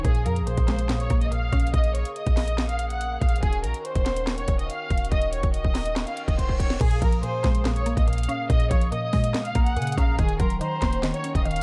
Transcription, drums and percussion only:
0.05 kick, closed hi-hat
0.15 closed hi-hat
0.26 closed hi-hat
0.36 closed hi-hat
0.47 closed hi-hat
0.58 kick, closed hi-hat
0.68 snare, clap, closed hi-hat
0.79 closed hi-hat
0.89 snare, clap, closed hi-hat
1.00 closed hi-hat
1.10 kick, closed hi-hat
1.21 closed hi-hat
1.32 closed hi-hat
1.53 kick, closed hi-hat
1.60 closed hi-hat
1.67 closed hi-hat
1.74 kick, closed hi-hat
1.84 closed hi-hat
1.95 closed hi-hat
2.05 closed hi-hat
2.16 closed hi-hat
2.26 kick, closed hi-hat
2.37 snare, clap, open hi-hat
2.48 closed hi-hat
2.58 snare, clap, closed hi-hat
2.69 closed hi-hat
2.79 closed hi-hat
2.90 closed hi-hat
3.01 closed hi-hat
3.21 kick, closed hi-hat
3.29 closed hi-hat
3.36 closed hi-hat
3.43 kick, closed hi-hat
3.53 closed hi-hat
3.64 closed hi-hat
3.74 closed hi-hat
3.85 closed hi-hat
3.95 kick, closed hi-hat
4.06 snare, clap, closed hi-hat
4.16 closed hi-hat
4.27 snare, clap, closed hi-hat
4.38 closed hi-hat
4.48 kick, closed hi-hat
4.59 closed hi-hat
4.70 closed hi-hat
4.90 kick, closed hi-hat
4.98 closed hi-hat
5.05 closed hi-hat
5.12 kick, closed hi-hat
5.22 closed hi-hat
5.33 closed hi-hat
5.43 kick, closed hi-hat
5.54 closed hi-hat
5.65 kick
5.75 snare, clap, open hi-hat
5.86 closed hi-hat
5.96 snare, clap, closed hi-hat
6.07 closed hi-hat
6.17 closed hi-hat
6.28 kick, closed hi-hat
6.38 kick, closed hi-hat
6.49 kick
6.60 kick, closed hi-hat
6.70 snare
6.81 kick, closed hi-hat, crash
6.91 closed hi-hat
7.02 kick, closed hi-hat
7.12 closed hi-hat
7.23 closed hi-hat
7.44 kick, snare, clap, closed hi-hat
7.55 closed hi-hat
7.65 snare, clap, closed hi-hat
7.76 closed hi-hat
7.86 closed hi-hat
7.97 kick, closed hi-hat
8.08 closed hi-hat
8.13 closed hi-hat
8.18 closed hi-hat
8.23 closed hi-hat
8.29 closed hi-hat
8.50 kick, closed hi-hat
8.60 closed hi-hat
8.71 kick, closed hi-hat
8.81 closed hi-hat
8.92 closed hi-hat
9.13 kick, open hi-hat
9.24 closed hi-hat
9.34 snare, clap, closed hi-hat
9.45 closed hi-hat
9.55 kick, closed hi-hat
9.66 closed hi-hat
9.77 closed hi-hat
9.82 closed hi-hat
9.87 closed hi-hat
9.92 closed hi-hat
9.98 kick, closed hi-hat
10.19 kick, closed hi-hat
10.29 closed hi-hat
10.40 kick, closed hi-hat
10.50 closed hi-hat
10.61 closed hi-hat
10.82 kick, snare, clap, closed hi-hat
10.93 closed hi-hat
11.03 snare, clap, closed hi-hat
11.14 closed hi-hat
11.24 closed hi-hat
11.35 kick, closed hi-hat
11.45 closed hi-hat
11.51 closed hi-hat
11.56 closed hi-hat

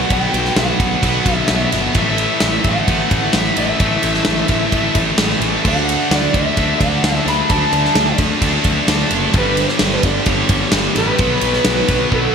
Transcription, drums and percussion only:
0.10 kick, ride
0.34 ride
0.45 snare
0.56 snare, ride
0.80 kick, ride
1.03 kick, ride
1.26 kick, ride
1.48 snare, ride
1.72 snare, ride
1.95 kick, ride
2.18 ride
2.40 snare, ride
2.64 kick, ride
2.88 kick, ride
3.11 kick, ride
3.33 snare, ride
3.57 ride
3.80 kick, ride
4.03 ride
4.14 snare
4.25 snare, ride
4.48 kick, ride
4.72 kick, ride
4.95 kick, ride
5.18 snare, ride
5.42 ride
5.65 kick, crash
5.89 ride
6.11 snare, ride
6.34 kick, ride
6.57 kick, ride
6.81 kick, ride
7.04 snare, ride
7.28 snare, ride
7.50 kick, ride
7.73 ride
7.85 snare
7.95 snare, ride
8.18 kick, ride
8.42 kick, ride
8.64 kick, ride
8.88 snare, ride
9.11 ride
9.34 kick, ride
9.57 ride
9.68 snare
9.79 snare, ride
10.03 kick, ride
10.26 kick, ride
10.49 kick, ride
10.72 snare, ride
10.96 snare, ride
11.18 kick, ride
11.41 ride
11.53 snare
11.65 snare, ride
11.88 kick, ride
12.12 kick

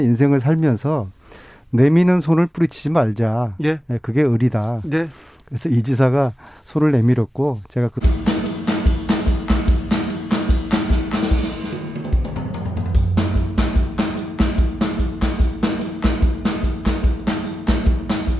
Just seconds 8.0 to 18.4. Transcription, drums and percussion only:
8.04 kick, ride
8.27 snare, clap, ride
8.46 ride
8.68 snare, clap, ride
8.86 kick, ride
9.09 snare, clap, ride
9.27 kick, ride
9.49 kick, snare, clap, ride
9.68 kick, ride
9.91 snare, clap, ride
10.10 ride
10.32 snare, clap, ride
10.49 kick, ride
10.72 snare, clap, ride
10.90 kick, snare
11.12 snare, clap
11.22 snare
11.31 kick, snare, crash
11.43 snare
11.63 snare
11.72 high tom
11.95 high tom
12.04 mid tom
12.13 kick
12.25 mid tom
12.36 mid tom
12.54 mid tom
12.65 floor tom
12.77 floor tom
12.85 floor tom
12.94 kick, closed hi-hat
13.17 snare, clap, closed hi-hat
13.35 kick, closed hi-hat
13.58 kick, snare, clap, closed hi-hat
13.76 kick, closed hi-hat
13.99 snare, clap, closed hi-hat
14.17 closed hi-hat
14.40 kick, snare, clap, closed hi-hat
14.58 kick, closed hi-hat
14.81 snare, clap, closed hi-hat
14.99 kick, closed hi-hat
15.22 kick, snare, clap, closed hi-hat
15.40 kick, closed hi-hat
15.63 snare, clap, closed hi-hat
15.81 closed hi-hat
16.03 kick, snare, clap, closed hi-hat
16.22 kick, closed hi-hat
16.45 snare, clap, closed hi-hat
16.63 kick, closed hi-hat
16.86 kick, snare, clap, closed hi-hat
17.04 kick, closed hi-hat
17.27 snare, clap, closed hi-hat
17.45 closed hi-hat
17.68 kick, snare, clap, closed hi-hat
17.87 kick, closed hi-hat
18.10 snare, clap, closed hi-hat
18.27 kick, closed hi-hat

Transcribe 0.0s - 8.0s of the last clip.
인생을 살면서 내미는 손을 뿌리치지 말자. 예. 네, 그게 의리다. 네. 그래서 이 지사가 손을 내밀었고 제가 그